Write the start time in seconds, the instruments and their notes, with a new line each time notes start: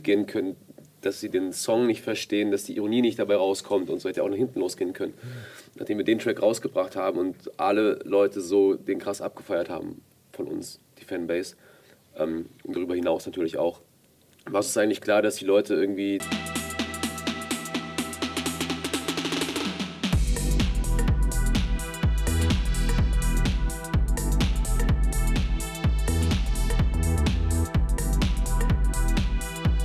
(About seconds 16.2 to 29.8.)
Already playing: analog synth pad E2 E3 G4 E5
16.22 closed hi-hat
16.32 snare
16.46 closed hi-hat
16.55 snare, open hi-hat
16.70 closed hi-hat
16.79 snare
16.94 closed hi-hat
17.03 snare, open hi-hat
17.18 closed hi-hat
17.27 snare
17.42 closed hi-hat
17.51 snare, open hi-hat
17.65 closed hi-hat
17.74 snare
17.98 snare, open hi-hat
18.13 closed hi-hat
18.22 snare
18.37 snare, closed hi-hat
18.46 snare, open hi-hat
18.61 snare, closed hi-hat
18.70 snare
18.84 snare, closed hi-hat
18.94 snare, open hi-hat
19.08 snare, closed hi-hat
19.17 snare
19.25 snare
19.32 snare, closed hi-hat
19.37 snare
19.41 snare, open hi-hat
19.48 snare
19.56 snare, closed hi-hat
19.60 snare
19.65 snare
19.80 snare
20.03 snare
20.13 wobble bass E1, analog synth pad E3 E4 G4 B4, kick, crash
20.27 closed hi-hat
20.36 wobble bass G1, cross-stick, open hi-hat
20.51 closed hi-hat
20.60 wobble bass E1, kick, snare
20.75 closed hi-hat
20.84 wobble bass E1, open hi-hat
20.99 cross-stick, closed hi-hat
21.08 wobble bass F#1, kick
21.23 closed hi-hat
21.31 wobble bass E1, open hi-hat
21.46 closed hi-hat
21.55 kick, snare
21.79 open hi-hat
21.94 closed hi-hat
22.03 kick
22.18 closed hi-hat
22.27 wobble bass E2, cross-stick, open hi-hat
22.41 snare, closed hi-hat
22.50 wobble bass E1, kick, snare
22.65 wobble bass E1, closed hi-hat
22.74 open hi-hat
22.89 cross-stick, closed hi-hat
22.98 kick
23.13 wobble bass E1, closed hi-hat
23.22 open hi-hat
23.37 closed hi-hat
23.45 wobble bass E1, kick, snare
23.70 open hi-hat
23.84 closed hi-hat
23.94 wobble bass E1, analog synth pad A4, kick
24.08 closed hi-hat
24.17 wobble bass G1, cross-stick, open hi-hat
24.32 closed hi-hat
24.40 wobble bass E1, kick, snare
24.56 closed hi-hat
24.65 wobble bass E1, open hi-hat
24.80 cross-stick, closed hi-hat
24.89 wobble bass F#1, kick
25.03 closed hi-hat
25.13 wobble bass E1, open hi-hat
25.27 closed hi-hat
25.36 kick, snare
25.60 open hi-hat
25.75 closed hi-hat
25.84 kick
25.99 closed hi-hat
26.08 wobble bass E2, cross-stick, open hi-hat
26.22 snare, closed hi-hat
26.31 wobble bass E1, kick, snare
26.46 wobble bass E1, closed hi-hat
26.55 open hi-hat
26.70 wobble bass E1, cross-stick, closed hi-hat
26.79 kick
26.94 wobble bass E2, closed hi-hat
27.03 open hi-hat
27.18 wobble bass D2, closed hi-hat
27.26 wobble bass E2, kick, snare
27.51 open hi-hat
27.65 closed hi-hat
27.74 wobble bass E1, analog synth pad B4, kick
27.89 closed hi-hat
27.98 wobble bass G1, cross-stick, open hi-hat
28.13 closed hi-hat
28.22 wobble bass E1, kick, snare
28.37 closed hi-hat
28.46 wobble bass E1, open hi-hat
28.61 cross-stick, closed hi-hat
28.70 wobble bass F#1, kick
28.84 closed hi-hat
28.93 wobble bass E1, open hi-hat
29.08 closed hi-hat
29.17 kick, snare
29.41 open hi-hat
29.56 closed hi-hat
29.65 kick
29.80 closed hi-hat